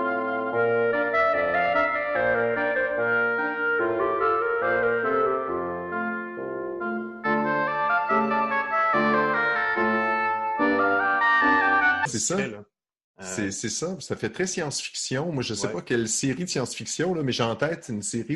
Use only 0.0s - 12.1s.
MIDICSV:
0, 0, Header, 1, 6, 480
1, 0, Start_track
1, 0, Key_signature, -1, "major"
1, 0, Tempo, 408441
1, 622, Time_signature, 4, 2, 24, 8
1, 5423, Tempo, 437956
1, 8310, Key_signature, -1, "minor"
1, 8783, Tempo, 414938
1, 13841, End_track
2, 0, Start_track
2, 0, Title_t, "Flute"
2, 0, Program_c, 0, 73
2, 0, Note_on_c, 0, 84, 53
2, 584, Note_off_c, 0, 84, 0
2, 1100, Note_on_c, 0, 82, 46
2, 1186, Note_off_c, 0, 82, 0
2, 2053, Note_on_c, 0, 82, 52
2, 2139, Note_off_c, 0, 82, 0
2, 3012, Note_on_c, 0, 82, 50
2, 3098, Note_off_c, 0, 82, 0
2, 3981, Note_on_c, 0, 82, 50
2, 4067, Note_off_c, 0, 82, 0
2, 4942, Note_on_c, 0, 84, 47
2, 5029, Note_off_c, 0, 84, 0
2, 5424, Note_on_c, 0, 86, 46
2, 5507, Note_off_c, 0, 86, 0
2, 5889, Note_on_c, 0, 84, 40
2, 5975, Note_off_c, 0, 84, 0
2, 6865, Note_on_c, 0, 84, 38
2, 6952, Note_off_c, 0, 84, 0
2, 7819, Note_on_c, 0, 84, 38
2, 7908, Note_off_c, 0, 84, 0
2, 8316, Note_on_c, 0, 81, 68
2, 10195, Note_off_c, 0, 81, 0
2, 10242, Note_on_c, 0, 79, 61
2, 10728, Note_on_c, 0, 77, 57
2, 10745, Note_off_c, 0, 79, 0
2, 11200, Note_on_c, 0, 81, 64
2, 11218, Note_off_c, 0, 77, 0
2, 12146, Note_off_c, 0, 81, 0
2, 12153, Note_on_c, 0, 82, 71
2, 12622, Note_off_c, 0, 82, 0
2, 12638, Note_on_c, 0, 86, 75
2, 13571, Note_off_c, 0, 86, 0
2, 13591, Note_on_c, 0, 81, 70
2, 13841, Note_off_c, 0, 81, 0
2, 13841, End_track
3, 0, Start_track
3, 0, Title_t, "Oboe"
3, 0, Program_c, 1, 68
3, 0, Note_on_c, 1, 77, 52
3, 592, Note_off_c, 1, 77, 0
3, 1106, Note_on_c, 1, 77, 51
3, 1275, Note_off_c, 1, 77, 0
3, 2054, Note_on_c, 1, 77, 52
3, 2226, Note_off_c, 1, 77, 0
3, 3022, Note_on_c, 1, 79, 51
3, 3192, Note_off_c, 1, 79, 0
3, 3976, Note_on_c, 1, 79, 50
3, 4149, Note_off_c, 1, 79, 0
3, 4947, Note_on_c, 1, 77, 46
3, 5118, Note_off_c, 1, 77, 0
3, 5443, Note_on_c, 1, 77, 43
3, 5605, Note_off_c, 1, 77, 0
3, 5898, Note_on_c, 1, 76, 40
3, 6068, Note_off_c, 1, 76, 0
3, 6855, Note_on_c, 1, 77, 36
3, 7031, Note_off_c, 1, 77, 0
3, 7825, Note_on_c, 1, 77, 39
3, 8000, Note_off_c, 1, 77, 0
3, 8301, Note_on_c, 1, 69, 69
3, 8410, Note_off_c, 1, 69, 0
3, 8535, Note_on_c, 1, 72, 67
3, 8777, Note_on_c, 1, 74, 64
3, 8794, Note_off_c, 1, 72, 0
3, 9023, Note_off_c, 1, 74, 0
3, 9031, Note_on_c, 1, 77, 78
3, 9138, Note_off_c, 1, 77, 0
3, 9258, Note_on_c, 1, 76, 79
3, 9368, Note_off_c, 1, 76, 0
3, 9504, Note_on_c, 1, 74, 69
3, 9615, Note_off_c, 1, 74, 0
3, 9746, Note_on_c, 1, 73, 79
3, 9858, Note_off_c, 1, 73, 0
3, 9987, Note_on_c, 1, 76, 88
3, 10234, Note_on_c, 1, 74, 88
3, 10251, Note_off_c, 1, 76, 0
3, 10471, Note_on_c, 1, 72, 76
3, 10488, Note_off_c, 1, 74, 0
3, 10705, Note_on_c, 1, 70, 82
3, 10723, Note_off_c, 1, 72, 0
3, 10951, Note_on_c, 1, 69, 77
3, 10968, Note_off_c, 1, 70, 0
3, 11184, Note_off_c, 1, 69, 0
3, 11191, Note_on_c, 1, 69, 73
3, 11904, Note_off_c, 1, 69, 0
3, 12146, Note_on_c, 1, 74, 89
3, 12386, Note_on_c, 1, 77, 79
3, 12403, Note_off_c, 1, 74, 0
3, 12626, Note_on_c, 1, 79, 75
3, 12643, Note_off_c, 1, 77, 0
3, 12858, Note_off_c, 1, 79, 0
3, 12865, Note_on_c, 1, 82, 98
3, 13102, Note_on_c, 1, 81, 91
3, 13119, Note_off_c, 1, 82, 0
3, 13336, Note_on_c, 1, 79, 95
3, 13354, Note_off_c, 1, 81, 0
3, 13559, Note_off_c, 1, 79, 0
3, 13566, Note_on_c, 1, 78, 97
3, 13678, Note_off_c, 1, 78, 0
3, 13841, End_track
4, 0, Start_track
4, 0, Title_t, "Clarinet"
4, 0, Program_c, 2, 71
4, 0, Note_on_c, 2, 65, 67
4, 378, Note_off_c, 2, 65, 0
4, 619, Note_on_c, 2, 70, 83
4, 1062, Note_off_c, 2, 70, 0
4, 1088, Note_on_c, 2, 74, 76
4, 1198, Note_off_c, 2, 74, 0
4, 1329, Note_on_c, 2, 76, 82
4, 1566, Note_on_c, 2, 74, 87
4, 1584, Note_off_c, 2, 76, 0
4, 1812, Note_on_c, 2, 77, 83
4, 1830, Note_off_c, 2, 74, 0
4, 2050, Note_off_c, 2, 77, 0
4, 2055, Note_on_c, 2, 76, 78
4, 2162, Note_off_c, 2, 76, 0
4, 2286, Note_on_c, 2, 74, 84
4, 2537, Note_on_c, 2, 72, 96
4, 2555, Note_off_c, 2, 74, 0
4, 2765, Note_on_c, 2, 70, 79
4, 2783, Note_off_c, 2, 72, 0
4, 3001, Note_off_c, 2, 70, 0
4, 3008, Note_on_c, 2, 74, 78
4, 3235, Note_off_c, 2, 74, 0
4, 3242, Note_on_c, 2, 72, 72
4, 3352, Note_off_c, 2, 72, 0
4, 3487, Note_on_c, 2, 70, 81
4, 4459, Note_on_c, 2, 65, 80
4, 4476, Note_off_c, 2, 70, 0
4, 4701, Note_on_c, 2, 67, 74
4, 4719, Note_off_c, 2, 65, 0
4, 4928, Note_off_c, 2, 67, 0
4, 4935, Note_on_c, 2, 69, 70
4, 5189, Note_on_c, 2, 70, 67
4, 5207, Note_off_c, 2, 69, 0
4, 5435, Note_on_c, 2, 72, 77
4, 5451, Note_off_c, 2, 70, 0
4, 5662, Note_on_c, 2, 70, 66
4, 5678, Note_off_c, 2, 72, 0
4, 5886, Note_on_c, 2, 69, 62
4, 5902, Note_off_c, 2, 70, 0
4, 6134, Note_on_c, 2, 67, 59
4, 6150, Note_off_c, 2, 69, 0
4, 6372, Note_off_c, 2, 67, 0
4, 6385, Note_on_c, 2, 65, 65
4, 8044, Note_off_c, 2, 65, 0
4, 8315, Note_on_c, 2, 65, 54
4, 8480, Note_off_c, 2, 65, 0
4, 9270, Note_on_c, 2, 67, 57
4, 9437, Note_off_c, 2, 67, 0
4, 10246, Note_on_c, 2, 65, 59
4, 10410, Note_off_c, 2, 65, 0
4, 11196, Note_on_c, 2, 65, 61
4, 11364, Note_off_c, 2, 65, 0
4, 12160, Note_on_c, 2, 62, 64
4, 12325, Note_off_c, 2, 62, 0
4, 13111, Note_on_c, 2, 62, 68
4, 13277, Note_off_c, 2, 62, 0
4, 13841, End_track
5, 0, Start_track
5, 0, Title_t, "French horn"
5, 0, Program_c, 3, 60
5, 0, Note_on_c, 3, 60, 54
5, 589, Note_off_c, 3, 60, 0
5, 1099, Note_on_c, 3, 62, 52
5, 1270, Note_off_c, 3, 62, 0
5, 2047, Note_on_c, 3, 62, 51
5, 2220, Note_off_c, 3, 62, 0
5, 3007, Note_on_c, 3, 62, 51
5, 3180, Note_off_c, 3, 62, 0
5, 3973, Note_on_c, 3, 62, 56
5, 4147, Note_off_c, 3, 62, 0
5, 4946, Note_on_c, 3, 65, 45
5, 5118, Note_off_c, 3, 65, 0
5, 5424, Note_on_c, 3, 65, 42
5, 5590, Note_off_c, 3, 65, 0
5, 5879, Note_on_c, 3, 60, 43
5, 6054, Note_off_c, 3, 60, 0
5, 6850, Note_on_c, 3, 57, 36
5, 7026, Note_off_c, 3, 57, 0
5, 7825, Note_on_c, 3, 57, 40
5, 8000, Note_off_c, 3, 57, 0
5, 8307, Note_on_c, 3, 57, 56
5, 8474, Note_off_c, 3, 57, 0
5, 9272, Note_on_c, 3, 57, 55
5, 9439, Note_off_c, 3, 57, 0
5, 10243, Note_on_c, 3, 57, 60
5, 10409, Note_off_c, 3, 57, 0
5, 11203, Note_on_c, 3, 57, 61
5, 11369, Note_off_c, 3, 57, 0
5, 12155, Note_on_c, 3, 58, 62
5, 12322, Note_off_c, 3, 58, 0
5, 13109, Note_on_c, 3, 60, 64
5, 13276, Note_off_c, 3, 60, 0
5, 13841, End_track
6, 0, Start_track
6, 0, Title_t, "Bassoon"
6, 0, Program_c, 4, 70
6, 0, Note_on_c, 4, 45, 57
6, 580, Note_off_c, 4, 45, 0
6, 614, Note_on_c, 4, 46, 69
6, 1013, Note_off_c, 4, 46, 0
6, 1568, Note_on_c, 4, 41, 62
6, 1967, Note_off_c, 4, 41, 0
6, 2526, Note_on_c, 4, 46, 72
6, 2927, Note_off_c, 4, 46, 0
6, 3494, Note_on_c, 4, 46, 57
6, 3893, Note_off_c, 4, 46, 0
6, 4457, Note_on_c, 4, 45, 66
6, 4858, Note_off_c, 4, 45, 0
6, 5423, Note_on_c, 4, 46, 52
6, 5808, Note_off_c, 4, 46, 0
6, 5888, Note_on_c, 4, 48, 56
6, 6287, Note_off_c, 4, 48, 0
6, 6369, Note_on_c, 4, 41, 55
6, 6773, Note_off_c, 4, 41, 0
6, 7345, Note_on_c, 4, 36, 43
6, 7748, Note_off_c, 4, 36, 0
6, 8315, Note_on_c, 4, 50, 65
6, 8707, Note_off_c, 4, 50, 0
6, 9268, Note_on_c, 4, 49, 58
6, 9672, Note_off_c, 4, 49, 0
6, 10232, Note_on_c, 4, 50, 71
6, 10634, Note_off_c, 4, 50, 0
6, 11191, Note_on_c, 4, 45, 59
6, 11596, Note_off_c, 4, 45, 0
6, 12156, Note_on_c, 4, 43, 77
6, 12553, Note_off_c, 4, 43, 0
6, 13104, Note_on_c, 4, 42, 68
6, 13504, Note_off_c, 4, 42, 0
6, 13841, End_track
0, 0, End_of_file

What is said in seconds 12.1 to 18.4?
C'est ça. Euh, c'est ça. Ça fait très science-fiction. Moi, je ne sais pas quelle série de science-fiction, mais j'ai en tête une série